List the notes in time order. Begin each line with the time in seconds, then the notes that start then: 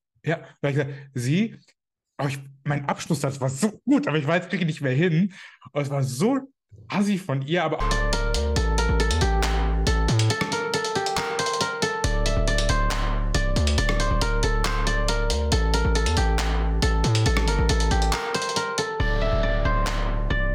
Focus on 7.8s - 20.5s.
Already playing: D1 A4 C5 D5, downlifter
7.91 D5, closed hi-hat
8.13 A#4, closed hi-hat
8.34 D2, closed hi-hat
8.56 A1 A4, closed hi-hat
8.78 A#4, closed hi-hat
8.89 A1
9.00 A4, closed hi-hat
9.11 E2, closed hi-hat
9.21 A1 G4, closed hi-hat
9.43 clap, closed hi-hat
9.87 A1 A4, closed hi-hat
10.08 A2, closed hi-hat
10.19 closed hi-hat
10.30 A4, closed hi-hat
10.41 cross-stick
10.52 A#4, closed hi-hat
10.74 A4, closed hi-hat
10.84 closed hi-hat
10.95 G4, closed hi-hat
11.06 closed hi-hat
11.17 A#4, clap, closed hi-hat
11.39 C5, closed hi-hat
11.46 closed hi-hat
11.53 closed hi-hat
11.60 A#4, closed hi-hat
11.82 A4, closed hi-hat
12.04 D1 D5, closed hi-hat
12.26 E5, closed hi-hat
12.37 D1
12.47 D5, closed hi-hat
12.58 closed hi-hat
12.69 D1 C5, closed hi-hat
12.91 clap, closed hi-hat
13.34 C1 D5, closed hi-hat
13.56 D2, closed hi-hat
13.67 closed hi-hat
13.78 D1 D5, closed hi-hat
13.89 cross-stick
14.00 C5, closed hi-hat
14.11 D1
14.21 D1 A#4, closed hi-hat
14.43 D1 A4, closed hi-hat
14.65 C5, clap, closed hi-hat
14.87 D5, closed hi-hat
15.08 A#4, closed hi-hat
15.30 D2, closed hi-hat
15.52 A1 A4, closed hi-hat
15.74 A#4, closed hi-hat
15.85 A1
15.95 A4, closed hi-hat
16.06 E2, closed hi-hat
16.17 A1 G4, closed hi-hat
16.39 clap, closed hi-hat
16.82 A1 A4, closed hi-hat
17.04 A2, closed hi-hat
17.15 closed hi-hat
17.26 A1 A4, closed hi-hat
17.37 cross-stick
17.48 G1 A#4, closed hi-hat
17.58 A1
17.69 A1 A4, closed hi-hat
17.80 closed hi-hat
17.91 A1 G4, closed hi-hat
18.02 closed hi-hat
18.13 A#4, clap, closed hi-hat
18.34 C5, closed hi-hat
18.42 closed hi-hat
18.49 closed hi-hat
18.56 A#4, closed hi-hat
18.78 A4, closed hi-hat
19.00 D1 D5, downlifter
19.21 E5
19.32 D1
19.43 D5
19.65 D1 C5
19.87 clap
20.30 C1 D5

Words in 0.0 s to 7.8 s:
ja, weil ich sag, Sie, aber ich, mein Abschlusssatz war so gut, aber ich weiß wirklich nicht mehr hin. Und es war so assi von ihr, aber